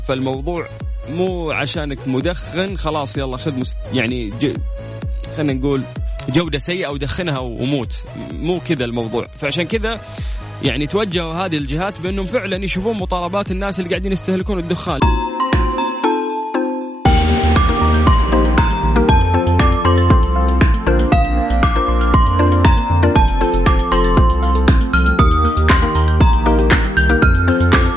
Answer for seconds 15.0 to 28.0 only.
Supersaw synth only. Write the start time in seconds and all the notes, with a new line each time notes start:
17.05 D#3 A#3 G4
19.09 F3 C4 A4
20.87 A#3 D4
23.15 F3 A4
25.19 D#3 A#3 G4
27.22 F3 C4 A4